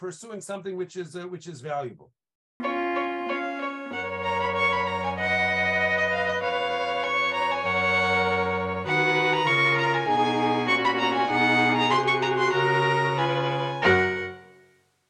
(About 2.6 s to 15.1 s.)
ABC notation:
X:1
M:2/4
L:1/16
Q:1/4=97
K:F#
V:1 name="Violin"
c2 c2 e2 c2 | f2 a b c' b a g | f4- f d e d | e4 c'2 a g |
f6 z2 | f3 a c'2 a g | g4 c' b a g | f3 a ^b c' a b |
a4 g4 | f2 z6 |]
V:2 name="Violin"
c2 c2 c2 c2 | c8 | d8 | c8- |
c8 | B4 A4 | G4 F4 | G8 |
A4 B2 z2 | A2 z6 |]
V:3 name="Viola"
C4 C4 | A8 | B8- | B8 |
A8 | F4 E4 | D4 C4 | D4 F4- |
F4 E2 z2 | F2 z6 |]
V:4 name="Cello" clef=bass
E4 z4 | F,,8- | F,,8 | E,,8 |
F,,8 | D,4 C,4 | B,,4 A,,4 | B,,4 ^B,,4 |
C,6 z2 | F,,2 z6 |]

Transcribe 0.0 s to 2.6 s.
pursuing something which is uh, which is valuable.